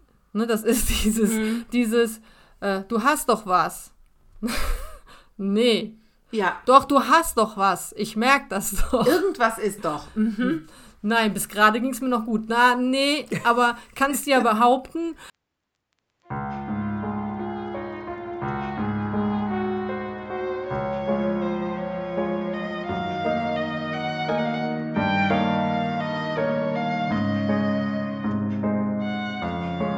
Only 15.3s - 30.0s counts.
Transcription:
16.30 18.38 C#2 soft
16.30 17.42 F4 soft
16.68 17.26 G#2 soft
17.03 17.61 G#3 soft
17.39 17.95 F4 soft
17.39 17.77 G#4 soft
17.74 18.10 D#4 soft
17.74 18.29 C#5 soft
18.07 18.42 F4 soft
18.07 18.45 F4 soft
18.42 20.65 C#2 soft
18.42 18.79 F#4 soft
18.77 19.36 G#2 soft
18.77 19.13 G#4 soft
19.13 19.72 G#3 soft
19.13 19.50 G#4 soft
19.51 20.27 F#4 soft
19.51 20.12 F#4 soft
19.89 20.54 C5 soft
20.28 20.70 F#4 soft
20.28 20.66 C5 soft
20.67 21.06 C#2 soft
20.67 22.90 F3 soft
20.67 21.43 C#5 soft
21.08 22.14 G#3 soft
21.08 22.14 F4 soft
21.08 22.14 C#5 soft
21.42 21.79 C5 soft
21.78 22.55 C#5 soft
22.17 22.86 G#3 soft
22.17 22.86 F4 soft
22.17 22.86 C#5 soft
22.53 22.86 D#5 soft
22.87 23.23 F#2 soft
22.87 27.08 D#3 soft
22.87 23.58 F5 medium
23.25 24.24 A#3 soft
23.25 24.24 D#4 soft
23.25 24.25 D#5 soft
23.56 23.95 D#5 soft
23.93 24.30 F#5 medium
24.28 24.93 A#3 soft
24.28 24.93 D#4 soft
24.28 24.93 D#5 soft
24.28 24.39 G#5 soft
24.38 24.46 F#5 soft
24.45 24.56 F5 medium
24.54 24.63 F#5 soft
24.96 25.29 G2 soft
24.96 25.32 G5 medium
25.30 26.33 A#3 soft
25.30 26.33 D#4 soft
25.30 26.33 C#5 soft
25.30 26.02 F5 medium
26.00 26.39 D#5 medium
26.37 27.07 A#3 soft
26.37 27.07 D#4 soft
26.37 26.77 C#5 medium
26.37 27.08 C#5 soft
26.76 27.13 F5 medium
27.09 27.48 G#2 soft
27.09 28.24 C#3 soft
27.09 28.26 D#5 soft
27.49 28.21 G#3 soft
27.49 28.21 D#4 soft
27.49 28.21 C#5 soft
28.22 28.62 G#2 soft
28.22 29.20 C3 soft
28.63 29.38 G#3 soft
28.63 29.38 D#4 soft
28.63 29.39 C5 soft
29.03 29.44 F#5 soft
29.40 29.79 F2 soft
29.40 29.98 C#3 soft
29.40 29.98 F5 soft
29.80 29.98 G#3 soft
29.80 29.98 C#4 soft
29.80 29.98 C#5 soft

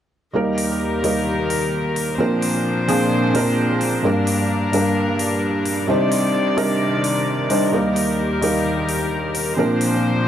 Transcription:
0.33 2.18 D#2 medium
0.33 2.18 D#3 medium
0.33 1.01 G3 medium
0.33 1.01 A#3 medium
0.33 1.01 D#4 medium
0.33 2.18 G4 medium
0.33 2.18 A#4 medium
0.33 1.02 A#4 medium
0.58 open hi-hat loud
1.03 2.16 G3 medium
1.03 2.16 A#3 medium
1.03 2.17 D#4 medium
1.03 2.17 A#4 medium
1.03 open hi-hat loud
1.50 open hi-hat medium
1.96 open hi-hat loud
2.18 2.85 A#2 medium
2.18 4.02 A#2 medium
2.18 2.85 F3 medium
2.18 4.02 F3 medium
2.18 2.86 C4 medium
2.18 5.85 D4 medium
2.18 2.86 D4 medium
2.18 2.86 A#4 medium
2.18 4.02 C5 medium
2.42 open hi-hat loud
2.88 3.32 A#2 medium
2.88 3.32 F3 medium
2.88 3.32 C4 medium
2.88 3.32 D4 medium
2.88 3.32 G#4 loud
2.88 open hi-hat loud
3.33 4.01 A#2 medium
3.33 4.01 F3 medium
3.33 4.01 C4 medium
3.33 4.01 D4 medium
3.33 4.02 A#4 loud
3.33 open hi-hat loud
3.81 open hi-hat loud
4.03 4.70 G2 medium
4.03 5.87 G2 medium
4.03 4.70 G3 medium
4.03 7.70 G3 medium
4.03 4.70 A#3 medium
4.03 4.71 D4 medium
4.03 5.87 A#4 medium
4.03 4.71 A#4 medium
4.27 open hi-hat loud
4.72 5.85 G2 medium
4.72 5.86 G3 medium
4.72 5.86 A#3 medium
4.72 5.86 D4 medium
4.72 5.86 A#4 medium
4.72 open hi-hat loud
5.19 open hi-hat loud
5.66 open hi-hat loud
5.87 6.54 C3 medium
5.87 7.71 C3 medium
5.87 7.71 D#3 medium
5.87 6.55 G3 medium
5.87 6.55 D4 medium
5.87 6.55 D#4 medium
5.87 6.56 C5 medium
5.87 7.71 D5 medium
6.12 open hi-hat loud
6.57 7.01 C3 medium
6.57 7.01 G3 medium
6.57 7.01 D4 medium
6.57 7.01 D#4 medium
6.57 7.01 A#4 loud
6.57 open hi-hat loud
7.04 open hi-hat loud
7.50 7.70 G3 medium
7.50 7.70 D4 medium
7.50 7.71 D#4 medium
7.50 7.71 C5 medium
7.50 open hi-hat loud
7.72 9.56 D#2 medium
7.72 9.56 D#3 medium
7.72 8.39 G3 medium
7.72 8.40 A#3 medium
7.72 8.40 D#4 medium
7.72 9.56 G4 medium
7.72 9.56 A#4 medium
7.72 8.40 A#4 medium
7.96 open hi-hat loud
8.41 9.54 G3 medium
8.41 9.55 A#3 medium
8.41 9.55 D#4 medium
8.41 9.56 A#4 medium
8.41 open hi-hat loud
8.89 open hi-hat loud
9.35 open hi-hat loud
9.57 10.24 A#2 medium
9.57 10.27 A#2 medium
9.57 10.24 F3 medium
9.57 10.27 F3 medium
9.57 10.24 C4 medium
9.57 10.27 D4 medium
9.57 10.25 D4 medium
9.57 10.25 A#4 medium
9.57 10.27 C5 medium
9.81 open hi-hat loud

